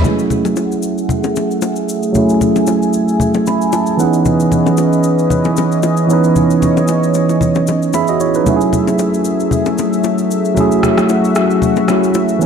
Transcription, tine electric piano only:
0.02 2.10 F#3 medium
0.02 0.11 G#3 medium
0.02 2.11 C#4 medium
0.07 2.13 A3 medium
0.07 2.12 E4 medium
0.07 2.13 G#4 medium
2.12 3.94 F#3 medium
2.12 3.95 A3 medium
2.12 3.96 C#4 medium
2.17 3.96 E4 medium
2.17 3.97 G#4 medium
3.47 3.71 B5 medium
3.73 3.98 A5 medium
3.97 6.05 E3 medium
3.97 6.05 B3 medium
3.97 6.06 C#4 medium
3.97 4.24 F#5 medium
4.02 6.07 D#4 medium
4.02 6.08 G#4 medium
6.07 8.15 E3 medium
6.07 8.16 B3 medium
6.07 8.16 C#4 medium
6.12 7.65 D#4 medium
6.12 7.66 B4 medium
7.94 8.08 G#4 medium
7.94 8.08 E5 medium
7.94 8.43 B5 medium
8.09 8.20 F#4 medium
8.09 8.20 D#5 medium
8.21 8.35 E4 medium
8.21 8.34 C#5 medium
8.35 8.60 D#4 medium
8.35 8.60 B4 medium
8.44 10.52 F#3 medium
8.44 10.52 A3 medium
8.44 10.53 C#4 medium
8.49 10.54 E4 medium
8.49 8.55 F#4 medium
8.56 10.58 G#4 medium
10.54 11.85 F#3 medium
10.54 11.85 A3 medium
10.54 11.86 C#4 medium
10.59 11.87 E4 medium
10.59 11.88 G#4 medium
11.87 12.41 F#3 medium
11.87 12.41 A3 medium
11.87 12.40 C#4 medium
11.87 12.42 E4 soft
11.87 12.42 F#4 medium
12.39 12.46 E3 medium
12.39 12.46 B3 medium
12.39 12.46 C#4 medium

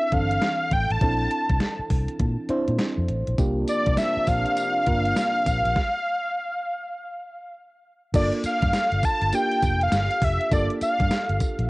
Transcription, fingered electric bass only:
0.12 0.37 G1 medium
0.71 0.87 A1 medium
0.90 0.99 A1 medium
1.01 1.26 A#1 loud
1.50 1.59 C2 medium
1.79 muted fingered electric bass stroke soft
1.90 2.06 C2 medium
2.20 2.35 A#2 loud
2.49 muted fingered electric bass stroke soft
2.68 2.77 A#2 medium
2.98 3.07 F2 medium
3.08 3.24 A1 medium
3.28 3.37 A#1 medium
3.38 3.63 C2 loud
3.87 3.96 C2 loud
4.17 muted fingered electric bass stroke soft
4.27 4.43 A#1 medium
4.87 5.12 G1 medium
5.46 5.62 A#1 loud
5.65 5.74 A#1 loud
8.14 8.29 G1 loud
8.44 muted fingered electric bass stroke medium
8.62 8.71 G2 medium
8.92 9.01 G1 medium
9.22 9.31 G1 medium
9.63 9.87 F1 medium
9.92 10.08 G1 medium
10.22 10.37 F1 medium
10.51 10.67 G1 loud
10.82 muted fingered electric bass stroke soft
11.00 11.09 G2 medium
11.29 11.39 G1 medium
11.59 11.68 A#1 medium

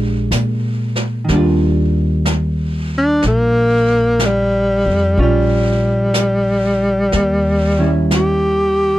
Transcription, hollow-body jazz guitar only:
0.00 1.27 G#3 soft
0.00 1.30 D4 soft
0.00 1.32 G4 soft
1.25 5.15 D#3 soft
1.29 5.17 G3 soft
1.29 5.19 D4 soft
1.36 5.19 F4 soft
5.19 7.13 C#4 soft
5.19 7.13 F4 soft
7.79 8.98 D#3 soft
7.79 8.98 G3 soft
7.79 8.98 C#4 soft
7.79 8.98 E4 soft

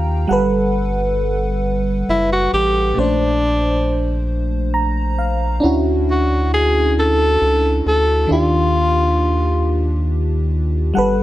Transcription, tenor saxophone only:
2.10 2.29 E4 medium
2.32 2.52 F#4 loud
2.54 3.01 G4 loud
2.99 4.31 D4 medium
6.10 6.50 F#4 medium
6.54 6.94 G#4 loud
6.99 7.83 A4 loud
7.88 8.28 A4 loud
8.32 10.04 F4 loud

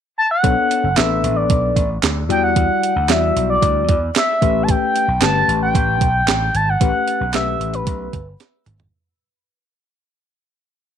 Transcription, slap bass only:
0.44 0.54 B1 loud
0.84 0.94 F#1 medium
0.97 1.18 A1 medium
1.24 1.44 A1 loud
1.50 1.70 B1 medium
1.76 1.97 A1 loud
2.03 2.23 D2 medium
2.29 2.50 E2 loud
2.56 2.66 E2 loud
2.96 3.09 D2 medium
3.09 3.30 E2 medium
3.36 3.56 B1 medium
3.62 3.83 D2 medium
3.88 4.09 E2 medium
4.42 4.73 A1 medium
5.08 5.18 B1 medium
5.21 5.42 G1 loud
5.48 5.69 A1 medium
5.75 5.95 A1 medium
6.01 6.22 B1 medium
6.28 6.48 A1 medium
6.54 6.75 G#1 medium
6.81 6.91 A1 loud
7.21 7.31 B1 medium
7.34 7.54 B1 medium
7.60 7.81 A1 medium
7.87 8.07 B1 medium
8.13 8.34 G1 medium
8.66 8.87 G#1 medium

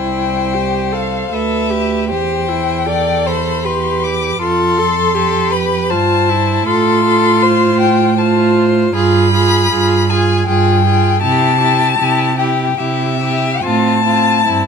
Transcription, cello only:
0.00 1.29 C2 soft
1.32 2.12 D2 soft
2.11 4.41 E2 soft
4.42 5.93 F2 soft
5.92 6.67 G2 soft
6.68 8.91 A2 medium
8.95 9.62 G2 medium
9.72 10.39 G2 medium
10.47 11.13 G2 medium
11.23 11.90 C3 medium
12.00 12.69 C3 medium
12.78 13.54 C3 medium
13.64 14.36 A2 medium
14.46 14.67 G2 soft

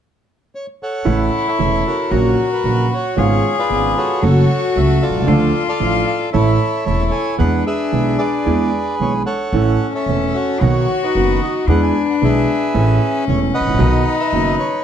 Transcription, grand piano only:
1.05 1.28 A1 medium
1.05 1.28 A2 medium
1.05 1.28 C#3 medium
1.05 1.28 E3 medium
1.05 1.28 A3 medium
1.05 1.28 E4 medium
1.58 1.82 E1 soft
1.58 1.82 E2 soft
1.58 1.81 C#3 soft
1.58 1.81 E3 soft
1.58 1.81 A3 soft
1.58 1.81 E4 soft
2.12 2.35 A#1 medium
2.12 2.35 A#2 medium
2.12 2.35 C#3 medium
2.12 2.34 F#3 medium
2.12 2.35 A#3 medium
2.12 2.35 F#4 medium
2.65 2.87 A#1 soft
2.65 2.87 A#2 soft
2.65 2.87 C#3 soft
2.65 2.87 F#3 soft
2.65 2.87 A#3 soft
2.65 2.87 F#4 soft
3.16 3.39 G#1 medium
3.16 3.40 G#2 medium
3.16 3.39 C#3 medium
3.16 3.39 G#3 medium
3.16 3.39 B3 medium
3.16 3.39 F4 medium
3.70 3.92 G#1 soft
3.70 3.93 G#2 soft
3.70 3.92 C#3 soft
3.70 3.92 G#3 soft
3.70 3.93 B3 soft
3.70 3.92 F4 soft
4.22 4.45 F#2 medium
4.22 4.45 F#3 medium
4.22 4.45 A3 medium
4.22 4.45 C#4 soft
4.22 4.45 A4 medium
4.76 4.98 C#2 soft
4.76 4.98 C#3 soft
4.76 4.98 F#3 soft
4.76 4.98 A3 soft
4.76 4.98 C#4 soft
4.76 4.98 A4 soft
5.09 5.15 B1 soft
5.15 5.22 C2 soft
5.21 5.28 C#2 medium
5.26 5.50 D2 medium
5.26 5.50 D3 medium
5.26 5.49 F3 medium
5.26 5.50 A3 medium
5.26 5.49 D4 medium
5.26 5.50 A4 medium
5.79 6.02 A1 soft
5.79 6.02 A2 soft
5.79 6.02 F3 soft
5.79 6.02 A3 soft
5.79 6.02 D4 soft
5.79 6.03 A4 soft
6.33 6.56 A1 medium
6.33 6.56 A2 medium
6.33 6.56 E3 medium
6.33 6.56 A3 medium
6.33 6.56 C#4 medium
6.33 6.56 A4 medium
6.86 7.08 E1 soft
6.86 7.08 E2 soft
6.86 7.08 E3 soft
6.86 7.08 A3 soft
6.86 7.09 C#4 soft
6.86 7.08 A4 soft
7.38 7.61 E2 medium
7.38 7.61 E3 medium
7.38 7.61 G#3 medium
7.38 7.61 B3 medium
7.38 7.61 G#4 medium
7.92 8.15 B1 soft
7.92 8.15 B2 soft
7.92 8.14 E3 soft
7.92 8.15 G#3 soft
7.92 8.15 B3 soft
7.92 8.15 G#4 soft
8.46 8.69 E2 medium
8.46 8.69 E3 medium
8.46 8.68 G#3 medium
8.46 8.68 B3 soft
8.46 8.69 G#4 medium
9.00 9.23 B1 soft
9.00 9.23 B2 soft
9.00 9.23 E3 soft
9.00 9.23 G#3 soft
9.00 9.23 B3 soft
9.00 9.23 G#4 soft
9.54 9.77 A1 medium
9.54 9.77 A2 medium
9.54 9.76 E3 medium
9.54 9.77 A3 medium
9.54 9.76 C#4 medium
9.54 9.77 A4 medium
10.08 10.31 E1 soft
10.08 10.31 E2 soft
10.08 10.31 E3 soft
10.08 10.31 A3 soft
10.08 10.31 C#4 soft
10.08 10.31 A4 soft
10.62 10.85 B1 medium
10.62 10.85 B2 medium
10.62 10.85 D#3 medium
10.62 10.85 F#3 medium
10.62 10.84 B3 soft
10.62 10.85 F#4 medium
11.16 11.38 F#1 soft
11.16 11.38 F#2 soft
11.16 11.38 D#3 soft
11.16 11.38 F#3 soft
11.16 11.39 B3 soft
11.16 11.38 F#4 soft
11.69 11.92 E2 medium
11.69 11.91 E3 medium
11.69 11.91 G#3 medium
11.69 11.91 B3 medium
11.69 11.92 G#4 medium
12.21 12.44 B1 soft
12.21 12.44 B2 medium
12.21 12.44 E3 soft
12.21 12.44 G#3 soft
12.21 12.44 B3 soft
12.21 12.45 G#4 soft
12.74 12.97 A1 medium
12.74 12.97 A2 medium
12.74 12.96 E3 medium
12.74 12.97 A3 medium
12.74 12.97 C#4 medium
12.74 12.97 A4 medium
13.28 13.50 E1 soft
13.28 13.50 E2 soft
13.28 13.50 E3 soft
13.28 13.50 A3 soft
13.28 13.50 C#4 soft
13.28 13.50 A4 soft
13.61 13.67 G#1 soft
13.68 13.74 A1 medium
13.73 13.80 A#1 medium
13.78 14.02 B1 medium
13.78 14.01 B2 medium
13.78 14.01 D#3 medium
13.78 14.01 F#3 medium
13.78 14.01 B3 medium
13.78 14.02 F#4 medium
14.33 14.55 F#1 soft
14.33 14.55 F#2 medium
14.33 14.55 D#3 soft
14.33 14.55 F#3 soft
14.33 14.55 B3 soft
14.33 14.56 F#4 soft

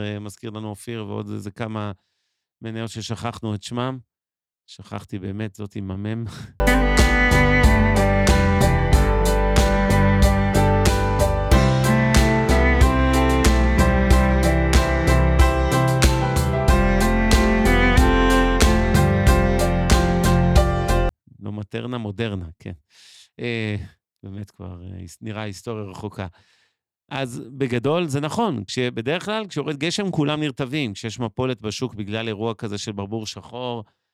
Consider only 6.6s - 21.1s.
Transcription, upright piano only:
6.60 7.28 G2 medium
6.60 7.28 D3 medium
6.60 6.67 D4 medium
6.60 6.68 G4 medium
6.60 8.94 A4 medium
6.60 6.69 B4 medium
6.60 11.53 G5 medium
6.60 11.53 A5 medium
6.67 6.97 D4 medium
6.67 6.98 G4 medium
6.67 6.98 B4 medium
6.98 7.29 D4 medium
6.98 7.30 G4 medium
6.98 7.30 B4 medium
7.31 7.62 D4 medium
7.31 7.62 G4 medium
7.31 7.63 B4 medium
7.63 7.93 D4 medium
7.63 7.94 G4 medium
7.63 7.95 B4 medium
7.95 8.26 D4 medium
7.95 8.27 G4 medium
7.95 8.27 D5 medium
8.27 8.58 D4 medium
8.27 8.59 G4 medium
8.27 8.59 B4 medium
8.60 8.90 D4 medium
8.60 8.91 G4 medium
8.60 8.92 D5 medium
8.92 9.86 G2 medium
8.92 9.86 D3 medium
8.92 9.23 D4 medium
8.92 9.23 G4 medium
8.92 9.24 A4 medium
9.25 9.55 D4 medium
9.25 9.56 G4 soft
9.25 9.56 B4 medium
9.57 9.88 D4 medium
9.57 9.88 G4 medium
9.57 9.89 B4 medium
9.89 10.20 D4 medium
9.89 10.21 G4 medium
9.89 10.21 B4 medium
10.22 10.52 D4 medium
10.22 10.53 G4 medium
10.22 10.54 D5 medium
10.54 10.84 D4 medium
10.54 10.85 G4 medium
10.54 10.85 A4 medium
10.86 11.17 D4 medium
10.86 11.17 G4 medium
10.86 11.18 B4 loud
11.19 11.49 D4 medium
11.19 11.50 G4 medium
11.19 11.50 D5 medium
11.51 12.45 G2 medium
11.51 11.82 E4 medium
11.51 11.82 G4 medium
11.51 11.82 C5 medium
11.83 12.14 E4 medium
11.83 12.14 G4 medium
11.83 12.15 C5 medium
12.16 12.47 E4 medium
12.16 12.47 G4 medium
12.16 12.47 A4 medium
12.49 12.78 E4 medium
12.49 12.79 G4 medium
12.49 12.80 E5 medium
12.80 13.11 E4 medium
12.80 13.11 G4 medium
12.80 13.12 C5 medium
13.12 13.43 E4 medium
13.12 13.44 G4 medium
13.12 13.44 A4 medium
13.45 13.75 E4 medium
13.45 13.76 G4 medium
13.45 13.76 C5 medium
13.77 14.08 E4 medium
13.77 14.08 G4 medium
13.77 14.09 C5 medium
14.10 15.04 G2 medium
14.10 14.40 E4 medium
14.10 14.41 G4 medium
14.10 14.41 C5 medium
14.43 14.73 E4 medium
14.43 14.74 G4 medium
14.43 14.74 D5 medium
14.74 15.05 E4 medium
14.74 15.05 G4 medium
14.74 15.06 C5 medium
15.07 15.37 E4 medium
15.07 15.38 G4 medium
15.07 15.38 C5 medium
15.39 15.69 E4 loud
15.39 15.70 G4 loud
15.39 15.70 C5 loud
15.71 16.02 E4 medium
15.71 16.02 G4 medium
15.71 16.03 C5 medium
16.05 16.20 C5 soft
16.05 16.20 A5 medium
16.21 16.51 B4 medium
16.21 16.51 G5 medium
16.53 16.67 G4 soft
16.53 16.83 E5 medium
16.68 17.61 C3 medium
16.68 16.98 F4 medium
16.68 16.99 G4 medium
16.68 16.99 C5 loud
17.00 17.31 F4 medium
17.00 17.31 G4 medium
17.00 17.32 C5 medium
17.33 17.63 F4 medium
17.33 17.64 G4 medium
17.33 17.64 C5 medium
17.65 17.95 F4 medium
17.65 17.96 G4 medium
17.97 18.27 F4 medium
17.97 18.28 G4 medium
17.97 18.29 A4 medium
18.29 18.60 F4 medium
18.29 18.60 G4 medium
18.29 18.61 C5 medium
18.61 18.92 F4 medium
18.61 18.93 G4 medium
18.61 18.93 C5 medium
18.94 19.25 F4 medium
18.94 19.25 G4 medium
18.94 19.26 C5 medium
19.26 20.20 C3 medium
19.26 19.57 F4 medium
19.26 19.58 G4 medium
19.26 19.58 C5 medium
19.59 19.89 F4 medium
19.59 19.90 G4 medium
19.59 19.90 D5 medium
19.91 20.22 F4 medium
19.91 20.22 G4 medium
19.91 20.23 C5 medium
20.23 20.54 F4 medium
20.23 20.54 G4 medium
20.23 20.55 C5 medium
20.55 20.86 F4 loud
20.55 20.87 G4 medium
20.55 20.87 D5 loud
20.88 21.09 F4 medium
20.88 21.09 G4 medium
20.88 21.09 C5 medium

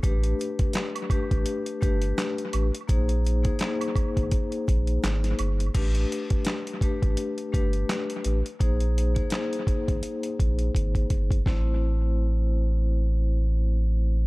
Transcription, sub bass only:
0.04 0.34 A1 loud
1.31 1.44 A1 medium
1.83 2.13 G1 medium
2.54 2.71 A1 medium
2.89 3.50 A#1 loud
4.17 4.30 G#1 loud
4.68 4.98 A#1 medium
5.04 5.34 G#1 medium
5.39 5.70 G1 medium
5.75 6.05 A1 loud
7.03 7.16 A1 loud
7.54 7.84 G1 medium
8.25 8.42 A1 loud
8.61 9.22 A#1 loud
9.89 10.01 G#1 medium
10.40 10.70 A#1 medium
10.75 11.05 G#1 loud
11.11 11.41 G1 medium
11.46 14.26 A1 loud

